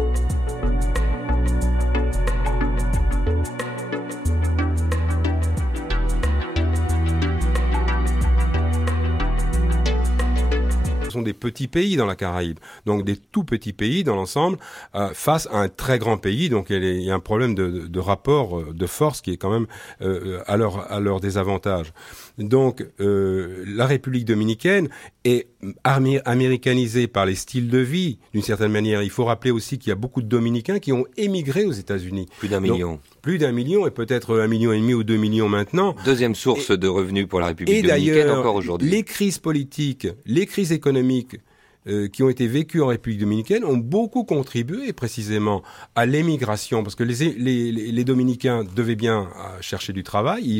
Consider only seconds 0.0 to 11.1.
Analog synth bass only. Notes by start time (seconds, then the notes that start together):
Already playing: B1
0.63 F#1
0.96 A1
1.29 B1
1.62 B1
2.14 F#1
3.27 E2
4.25 E2
5.90 E1
6.23 D2
6.56 E2
6.89 E2
7.41 B1
8.54 E2
9.20 E1
9.53 B1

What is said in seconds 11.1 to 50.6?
sont des petits pays dans la Caraïbe, donc des tout petits pays dans l'ensemble, euh, face à un très grand pays. Donc il y a un problème de, rapport euh, de force qui est quand même euh, à leur désavantage. Donc euh, la République dominicaine est américanisée par les styles de vie d'une certaine manière. Il faut rappeler aussi qu'il y a beaucoup de Dominicains qui ont émigré aux États-Unis. Plus d'un million. plus d'un million et peut-être un million et demi ou deux millions maintenant. Deuxième source de revenus pour la République dominicaine encore aujourd'hui. Les crises politiques, les crises économiques euh, qui ont été vécus en République dominicaine ont beaucoup contribué précisément à l'émigration, parce que les, les, les, Dominicains devaient bien euh, chercher du travail, ils